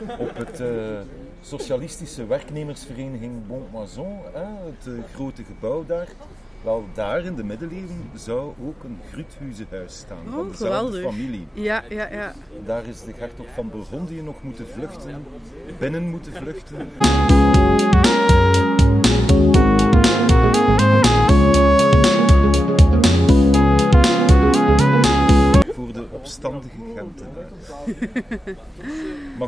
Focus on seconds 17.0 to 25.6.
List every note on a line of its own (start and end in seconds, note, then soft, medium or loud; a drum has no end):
17.00 17.56 C#3 medium
17.00 17.50 F3 medium
17.00 17.29 G#3 medium
17.00 17.52 B3 medium
17.00 17.29 C#4 medium
17.00 19.50 C#4 medium
17.00 17.29 F4 medium
17.00 17.26 G#4 loud
17.00 17.50 G#4 medium
17.00 17.30 B4 loud
17.00 17.56 F5 medium
17.04 17.23 C#2 medium
17.04 snare loud
17.04 closed hi-hat medium
17.29 17.48 C#2 medium
17.29 17.45 G#3 medium
17.29 17.46 C#4 medium
17.29 17.46 F4 medium
17.29 17.94 G#4 loud
17.29 17.46 B4 medium
17.29 kick medium
17.29 open hi-hat medium
17.53 17.73 F#1 loud
17.53 19.52 F#3 medium
17.53 18.17 G#3 medium
17.53 19.52 G#3 medium
17.53 18.18 C#4 medium
17.53 18.18 F#4 medium
17.53 21.26 G#4 medium
17.53 18.18 C#5 medium
17.53 kick loud
17.53 closed hi-hat medium
17.79 closed hi-hat medium
17.93 18.01 F#2 medium
17.93 18.06 F#4 medium
17.93 kick medium
18.04 19.04 A#4 loud
18.04 snare loud
18.04 closed hi-hat loud
18.29 18.58 F#2 medium
18.29 kick medium
18.29 closed hi-hat medium
18.54 closed hi-hat medium
18.79 18.98 G#2 medium
18.79 kick medium
18.79 closed hi-hat medium
19.04 19.23 A#1 medium
19.04 snare loud
19.04 closed hi-hat loud
19.29 19.48 D#2 medium
19.29 19.46 G#3 medium
19.29 19.46 C#4 medium
19.29 19.46 F#4 medium
19.29 19.46 C#5 medium
19.29 kick medium
19.29 closed hi-hat medium
19.54 19.83 G#1 loud
19.54 20.25 G#2 medium
19.54 21.27 D#3 medium
19.54 20.18 G#3 medium
19.54 19.64 G#3 medium
19.54 21.27 A#3 medium
19.54 21.27 C4 medium
19.54 20.18 C4 medium
19.54 20.18 D#4 medium
19.54 19.95 F#4 medium
19.54 20.18 A#4 medium
19.54 kick loud
19.54 closed hi-hat medium
19.79 muted clean electric guitar stroke soft
19.79 closed hi-hat medium
19.93 20.01 G#1 medium
19.93 20.01 A#3 medium
19.93 20.29 F4 medium
19.93 kick medium
20.04 snare loud
20.04 closed hi-hat medium
20.19 20.26 A#3 medium
20.29 20.48 A#1 medium
20.29 20.55 F#4 medium
20.29 muted clean electric guitar stroke soft
20.29 kick medium
20.29 closed hi-hat medium
20.43 20.51 G#3 medium
20.54 20.80 G#4 medium
20.54 closed hi-hat medium
20.68 20.76 G#1 medium
20.68 20.76 G#3 medium
20.78 20.98 G#2 medium
20.78 21.05 C5 loud
20.78 muted clean electric guitar stroke soft
20.78 closed hi-hat medium
20.93 21.01 A#3 medium
21.03 21.23 A#1 medium
21.03 21.30 G#4 medium
21.03 snare loud
21.03 closed hi-hat medium
21.29 21.48 C#2 medium
21.29 22.00 C#3 medium
21.29 23.27 F3 medium
21.29 22.09 G#3 medium
21.29 21.38 G#3 medium
21.29 23.27 G#3 medium
21.29 22.10 C#4 medium
21.29 25.62 C#4 medium
21.29 22.10 F4 medium
21.29 25.62 G#4 medium
21.29 23.04 C#5 loud
21.29 22.10 C#5 medium
21.29 kick loud
21.29 open hi-hat medium
21.54 21.73 C#2 loud
21.54 21.63 C#4 medium
21.54 closed hi-hat medium
21.79 muted clean electric guitar stroke soft
21.79 closed hi-hat medium
21.93 22.01 C#3 medium
21.93 22.00 A#3 medium
21.93 kick medium
22.04 snare loud
22.04 closed hi-hat loud
22.18 22.26 A#3 medium
22.29 22.58 C#2 medium
22.29 muted clean electric guitar stroke soft
22.29 kick loud
22.29 closed hi-hat medium
22.43 22.51 G#3 medium
22.54 closed hi-hat medium
22.68 22.76 G#3 medium
22.79 22.98 D#2 medium
22.79 muted clean electric guitar stroke soft
22.79 kick medium
22.79 closed hi-hat medium
22.93 23.00 A#3 medium
23.04 23.23 F2 medium
23.04 snare loud
23.04 closed hi-hat loud
23.28 23.77 C#2 loud
23.28 24.00 C#3 medium
23.28 25.52 F3 medium
23.28 24.09 G#3 loud
23.28 23.38 G#3 medium
23.28 25.52 B3 medium
23.28 24.09 C#4 medium
23.28 24.10 F4 medium
23.28 24.10 B4 loud
23.28 kick loud
23.28 open hi-hat medium
23.54 23.63 C#4 medium
23.54 23.90 G#4 medium
23.54 closed hi-hat medium
23.79 muted clean electric guitar stroke soft
23.79 closed hi-hat medium
23.92 24.01 C#2 medium
23.92 24.00 B3 medium
23.92 24.31 F4 medium
23.92 kick medium
24.04 snare loud
24.04 closed hi-hat medium
24.18 24.25 B3 medium
24.29 24.48 C#2 medium
24.29 24.56 F#4 medium
24.29 muted clean electric guitar stroke soft
24.29 kick medium
24.29 closed hi-hat medium
24.43 24.50 G#3 medium
24.54 24.81 G#4 medium
24.54 closed hi-hat medium
24.68 24.76 C#2 medium
24.68 24.76 G#3 medium
24.79 25.06 C#3 medium
24.79 25.04 B4 medium
24.79 muted clean electric guitar stroke soft
24.79 closed hi-hat medium
24.93 25.01 A#3 medium
25.04 25.23 C#2 medium
25.04 25.56 G#4 loud
25.04 snare loud
25.04 closed hi-hat loud
25.28 25.48 C#2 medium
25.28 25.45 G#3 medium
25.28 25.39 G#3 medium
25.28 25.45 C#4 medium
25.28 25.46 F4 medium
25.28 25.46 B4 medium
25.28 kick medium
25.28 open hi-hat medium
25.53 25.62 F#1 loud
25.53 25.62 F#3 medium
25.53 25.62 G#3 medium
25.53 25.62 C#4 medium
25.53 25.62 F#4 medium
25.53 25.62 C#5 medium
25.53 25.62 C#5 loud
25.53 kick loud
25.53 closed hi-hat medium